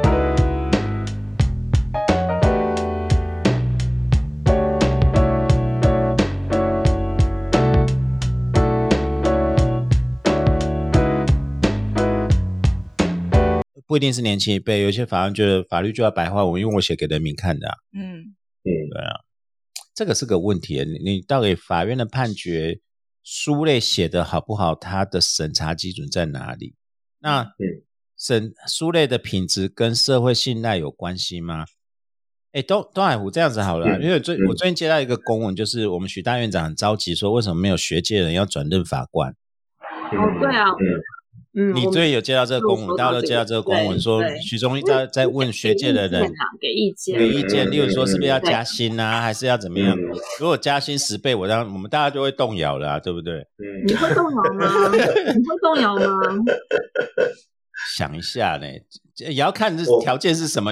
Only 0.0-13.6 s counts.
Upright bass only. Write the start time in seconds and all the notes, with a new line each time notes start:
0.04 C#2
0.72 G#1
1.40 E1
1.94 muted upright bass stroke
2.08 F2
2.43 E2
3.45 B1
4.12 D2
4.81 C2
5.50 B1
6.18 F#1
6.85 F#1
7.54 C2
8.21 B1
8.90 C#2
9.57 B1
10.12 muted upright bass stroke
10.26 D2
10.95 C#2
11.63 G#1
12.31 F#2
12.86 muted upright bass stroke
12.99 F2
13.33 E2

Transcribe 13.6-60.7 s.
不一定是年轻一辈，有些法官觉得法律就要白话文，因为我写给人民看的。嗯嗯，对啊，这个是个问题。你你到底法院的判决书类写的好不好？它的审查基准在哪里？那审书类的品质跟社会信赖有关系吗？哎，东东海湖这样子好了，因为最我最近接到一个公文，就是我们许大院长很着急，说为什么没有学界人要转任法官？哦，对啊。你最近有接到这个公文，大家都接到这个公文，说许宗义在在问学界的人给意见，给意见，例如说是不是要加薪啊，还是要怎么样？如果加薪十倍，我让我们大家就会动摇了，对不对？你会动摇吗？你会动摇吗？想一下呢，也要看这条件是什么。